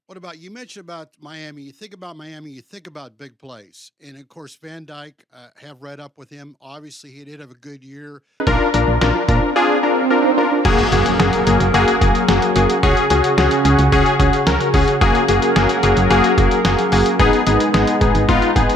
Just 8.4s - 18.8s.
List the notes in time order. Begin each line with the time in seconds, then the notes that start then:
Already playing: swell
8.47 A#1 D4 F4 A#4, kick, closed hi-hat
8.74 A#1 D4 F4 A#4, closed hi-hat
8.88 A#1
9.01 A#1 D4 F4 F#4 A#4, snare, closed hi-hat
9.15 F4
9.29 A#2 D4 F4 A#4, kick, closed hi-hat
9.42 D4
9.56 D4 F4 G#4
9.83 D4 F4 A#4
10.10 D4 F4 A#4
10.24 D#4
10.38 D4 F4 A#4
10.51 D4
10.65 F#1 F#3 A#3 C#4 F#4 G#4 A#4, kick, closed hi-hat, crash, impact
10.79 closed hi-hat
10.92 F#1 A#3 F#4 G#4, closed hi-hat
11.06 closed hi-hat
11.19 F#1 A#3 F#4 G#4, snare, closed hi-hat
11.33 closed hi-hat
11.47 F#1 A#3 F#4 G#4, closed hi-hat
11.60 F#1, closed hi-hat
11.74 F#1 A#3 F#4 G#4, closed hi-hat
11.88 closed hi-hat
12.01 F#1 A#3 F#4 G#4, kick, closed hi-hat
12.15 closed hi-hat
12.29 F#1 A#3 F#4 G#4, snare, closed hi-hat
12.42 closed hi-hat
12.56 F#1 A#3 F#4 G#4, closed hi-hat
12.70 closed hi-hat
12.83 C#2 C#3 C#4 F#4 G#4, kick, closed hi-hat
12.97 closed hi-hat
13.10 C#2 C#4 F#4 G#4, closed hi-hat
13.24 closed hi-hat
13.38 C#2 C#4 F#4 G#4, snare, closed hi-hat
13.51 closed hi-hat
13.65 C#2 C#4 F#4 G#4, closed hi-hat
13.79 C#2, closed hi-hat
13.92 C#2 C#4 F#4 G#4, kick, closed hi-hat
14.06 closed hi-hat
14.20 C#2 C#4 F#4 G#4, kick, closed hi-hat
14.33 closed hi-hat
14.47 C#2 C#4 F#4 A#4, snare, closed hi-hat
14.60 closed hi-hat
14.74 C#2 C#4 F#4 G#4, kick, open hi-hat
14.88 closed hi-hat
15.01 F#1 F#3 A#3 F#4 G#4 A#4, kick, closed hi-hat
15.15 closed hi-hat
15.28 F#1 A#3 F#4 G#4, closed hi-hat
15.42 closed hi-hat
15.56 F#1 A#3 F#4 G#4, snare, closed hi-hat
15.69 closed hi-hat
15.83 F#1 A#3 F#4 G#4, closed hi-hat
15.97 F#1, closed hi-hat
16.10 F#1 A#3 F#4 G#4, closed hi-hat
16.24 closed hi-hat
16.38 F#1 A#3 F#4 G#4, kick, closed hi-hat
16.51 closed hi-hat
16.65 F#1 A#3 F#4 G#4, snare, closed hi-hat
16.79 closed hi-hat
16.92 F#1 A#3 F#4 G#4, open hi-hat
17.06 closed hi-hat
17.19 G#1 G#3 B3 D#4 G#4, kick, closed hi-hat
17.33 closed hi-hat
17.47 G#1 B3 D#4 G#4, closed hi-hat
17.60 closed hi-hat
17.74 G#1 B3 D#4 G#4, snare, closed hi-hat
17.87 closed hi-hat
18.01 G#1 B3 D#4 G#4, kick, closed hi-hat
18.15 G#1, closed hi-hat
18.29 G#1 B3 D#4 F4, kick, closed hi-hat
18.42 closed hi-hat
18.56 G#1 B3 D#4 G#4, kick, closed hi-hat
18.69 closed hi-hat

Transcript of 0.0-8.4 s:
What about you mentioned about Miami? You think about Miami, you think about big plays, and of course Van Dyke. Uh, have read up with him. Obviously, he did have a good year.